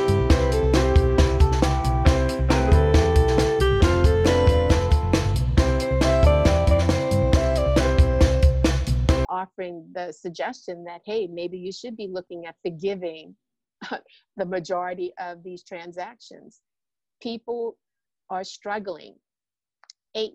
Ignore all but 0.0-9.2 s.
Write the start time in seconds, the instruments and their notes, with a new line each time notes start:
Already playing: clean electric guitar C4 E4, alto saxophone G4
0.08 fingered electric bass G2, closed hi-hat, high conga
0.19 fingered electric bass B1
0.30 fingered electric bass C2, grand piano C4 E4 G4 C5, alto saxophone B4, kick, snare, closed hi-hat
0.52 alto saxophone A4, closed hi-hat
0.63 fingered electric bass C2
0.73 grand piano C4 E4 G4 C5, alto saxophone G4, snare, closed hi-hat, high conga
0.96 fingered electric bass B1, kick, closed hi-hat, low conga
1.18 fingered electric bass C2, clean electric guitar C4 E4, kick, snare, closed hi-hat, muted conga, low conga
1.40 fingered electric bass C2, clean electric guitar A4, kick, closed hi-hat, muted conga
1.52 snare
1.62 clean electric guitar E4 G4, snare, closed hi-hat, high conga
1.84 fingered electric bass B1, closed hi-hat, high conga
2.05 fingered electric bass C2, grand piano C4 E4 G4 C5, kick, snare, closed hi-hat
2.28 closed hi-hat, muted conga
2.39 fingered electric bass C2
2.49 clean electric guitar A3 C4, grand piano C4 E4 G4 A#4, snare, closed hi-hat, high conga
2.56 grand piano B4
2.67 alto saxophone G#4
2.72 fingered electric bass D2, clean electric guitar C4 E4, alto saxophone A4, kick, closed hi-hat, low conga
2.94 fingered electric bass E2, clean electric guitar E4 G4, kick, snare, closed hi-hat, muted conga, low conga
3.15 fingered electric bass B1, kick, closed hi-hat, muted conga
3.27 snare
3.37 snare, closed hi-hat, high conga
3.59 fingered electric bass C2, alto saxophone G4, closed hi-hat, high conga
3.71 fingered electric bass G1
3.80 fingered electric bass F1, grand piano C4 F4 A4 C5, alto saxophone F4, kick, snare, closed hi-hat
4.04 alto saxophone A4, kick, closed hi-hat
4.14 fingered electric bass F1
4.24 clean electric guitar B3 D4, grand piano C4 F4 A4, alto saxophone B4, snare, closed hi-hat, high conga
4.46 fingered electric bass E1, clean electric guitar D4 F4, kick, closed hi-hat, low conga
4.69 fingered electric bass F1, clean electric guitar F4 A4, kick, snare, closed hi-hat, muted conga, low conga
4.91 kick, closed hi-hat, muted conga
5.03 fingered electric bass F1
5.13 snare, closed hi-hat, high conga
5.24 fingered electric bass G1
5.34 fingered electric bass B1, closed hi-hat, high conga
5.48 high conga
5.57 fingered electric bass C2, grand piano C4 E4 G4 C5, kick, snare, closed hi-hat
5.80 alto saxophone C5, closed hi-hat
5.91 fingered electric bass C2
6.01 grand piano C4 D#4 G4 C5, alto saxophone E5, snare, closed hi-hat, high conga
6.07 grand piano E4
6.23 fingered electric bass D2, clean electric guitar A4, alto saxophone D5, kick, closed hi-hat, low conga
6.45 fingered electric bass E2, clean electric guitar E4 G4, kick, snare, closed hi-hat, muted conga, low conga
6.67 fingered electric bass F2, clean electric guitar C4 E4, kick, closed hi-hat, muted conga
6.71 alto saxophone D5
6.78 snare
6.89 alto saxophone C5, snare, closed hi-hat, high conga
7.11 fingered electric bass G2, closed hi-hat, high conga
7.22 fingered electric bass B1
7.32 fingered electric bass C2, grand piano C4 E4 G4 C5, kick, snare, closed hi-hat
7.36 alto saxophone E5
7.55 alto saxophone D5, closed hi-hat
7.66 fingered electric bass C2
7.76 grand piano C4 E4 G4 B4, snare, closed hi-hat, high conga
7.80 alto saxophone C5, grand piano C5
7.98 fingered electric bass B1, kick, closed hi-hat, low conga
8.20 fingered electric bass C2, kick, snare, closed hi-hat, muted conga, low conga
8.42 fingered electric bass C2, kick, closed hi-hat, muted conga
8.64 snare, closed hi-hat, high conga
8.86 fingered electric bass B1, closed hi-hat, high conga
9.09 fingered electric bass C2, grand piano C4 E4 G4 C5, kick, snare, closed hi-hat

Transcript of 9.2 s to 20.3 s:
offering the suggestion that, hey, maybe you should be looking at forgiving the majority of these transactions. People are struggling. Eight